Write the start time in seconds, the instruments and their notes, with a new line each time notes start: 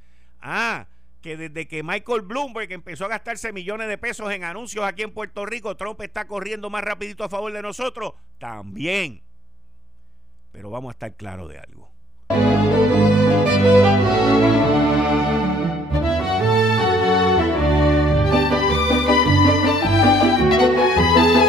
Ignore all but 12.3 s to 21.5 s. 12.31 double bass section G#1, cello section G#2, viola section B3 B4, violin section G#4 D5
12.51 viola section D4 G#4, violin section F5
12.69 viola section B3 B4, violin section A4 D5
12.89 double bass section G#1, cello section G#2, viola section D4 G#4, violin section B4 F5
13.09 viola section B3 B4, violin section D5
13.29 viola section D4 G#4, violin section F5
13.47 double bass section G1, cello section G2, viola section B3 B4, violin section D5 E5
13.65 violin section B4
13.84 violin section G4
14.02 double bass section A1, cello section A2, viola section C#4 A4, violin section F#4 E5
14.41 violin section E4
14.62 double bass section D2, cello section D3, violin section D4 F#5, viola section D4 A4
15.23 cello section A3
15.42 cello section F#3
15.62 cello section E3
15.91 double bass section D2, violin section D4 D5, viola section D4
16.01 double bass section E2, violin section E4 E5, viola section E4
16.21 double bass section F#2, violin section F#4 F#5, viola section F#4
16.40 double bass section A2, cello section A4, viola section A4, violin section A4 A5
16.79 double bass section F#2, viola section F#4, violin section F#4 F#5
16.98 double bass section F#2, viola section F#4, violin section F#4 F#5
17.37 double bass section E2, violin section E4 E5, viola section E4
17.56 double bass section D2, viola section D4, violin section D4 D5, cello section F#4
18.13 double bass section G1, cello section G4
18.25 violin section G5
18.31 viola section B3 D4, violin section G4 D5 A5
18.51 viola section B3 D4, violin section G4 D5 B5
18.70 double bass section D2, cello section B4, violin section D6
18.89 viola section B3 D4, violin section G4 D5
19.07 viola section B3 D4, violin section G4 D5 B5
19.26 double bass section F#1, cello section D4, violin section B5
19.45 viola section C4 D4, violin section A4 D5
19.63 viola section C4 D4, violin section A4 D5 A5
19.82 double bass section G1, cello section E4, violin section G5
20.01 viola section B3 D4, cello section D4, violin section G4 D5
20.20 viola section B3 D4, cello section E4, violin section G4 D5
20.39 double bass section D2, cello section F#4
20.51 violin section E5
20.58 viola section B3 F#4, violin section A4 B4 F#5
20.77 viola section B3 F#4, violin section A4 B4 G#5
20.97 double bass section E2, cello section G#4, violin section B5
21.15 viola section B3 E4, violin section G#4 B4 A5
21.34 viola section B3 E4, violin section G#4 B4 G#5